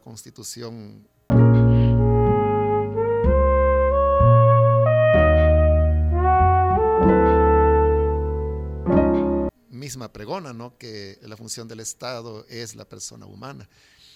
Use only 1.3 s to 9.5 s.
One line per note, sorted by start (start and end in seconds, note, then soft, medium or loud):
1.30 2.23 A#1 medium
1.30 5.11 A#3 soft
1.30 5.13 C#4 soft
1.30 1.42 D#5 soft
1.35 5.15 G#4 soft
1.35 5.17 A#4 medium
2.00 2.89 G#4 medium
2.26 3.19 G#1 medium
2.96 3.28 A#4 medium
3.24 4.15 C#2 medium
3.24 3.93 C5 medium
3.91 4.84 C#5 medium
4.20 5.10 A#2 medium
4.86 5.88 D#5 medium
5.13 6.36 D#2 medium
5.13 7.04 D#4 soft
5.13 7.03 F#4 soft
5.13 7.04 C#5 soft
5.13 7.03 F5 soft
6.13 6.79 F#4 medium
6.39 6.69 F2 soft
6.70 7.00 C#2 medium
6.77 8.63 A4 medium
6.97 8.89 F#3 soft
6.97 8.91 C4 soft
7.03 8.88 D2 medium
7.03 8.93 E4 soft
7.09 8.95 B4 soft
8.86 9.49 F3 medium
8.86 9.49 C#4 soft
8.92 9.49 C#2 medium
8.92 9.49 D#4 soft
8.97 9.49 D#5 medium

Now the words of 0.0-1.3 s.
Constitución